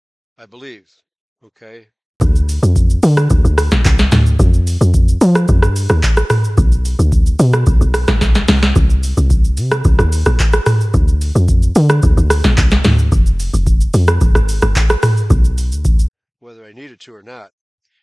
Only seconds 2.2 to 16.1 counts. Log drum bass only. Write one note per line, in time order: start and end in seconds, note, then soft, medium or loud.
2.21 2.59 D2 loud
2.63 2.99 F2 medium
3.03 3.28 D3 loud
3.30 3.43 D2 loud
3.44 3.69 D2 medium
3.72 3.84 A#1 medium
3.85 4.10 C2 loud
4.12 4.37 D2 medium
4.39 4.77 F2 loud
4.81 5.17 F2 loud
5.21 5.46 F3 medium
5.49 5.64 F2 loud
5.63 5.87 G2 medium
5.90 6.02 D#2 medium
6.58 6.95 B1 loud
6.99 7.36 D2 medium
7.39 7.64 B2 loud
7.67 7.80 B1 loud
7.81 8.06 B1 loud
8.08 8.23 A1 medium
8.21 8.46 B1 medium
8.48 8.73 C2 loud
8.76 9.13 C2 loud
9.17 9.59 C2 medium
9.58 9.82 C3 loud
9.85 9.98 C2 loud
9.99 10.24 D#2 medium
10.26 10.38 A#1 medium
10.94 11.31 D2 loud
11.35 11.72 F2 medium
11.76 12.00 D3 loud
12.03 12.16 D2 loud
12.17 12.42 D2 loud
12.44 12.56 A#1 medium
12.58 12.82 C2 loud
12.85 13.09 D2 medium
13.12 13.50 F1 loud
13.54 13.90 F1 medium
13.94 14.19 F2 loud
14.21 14.34 G1 medium
14.35 14.60 G#1 medium
14.63 14.74 G1 medium
15.30 15.73 B1 loud
15.72 16.08 D2 medium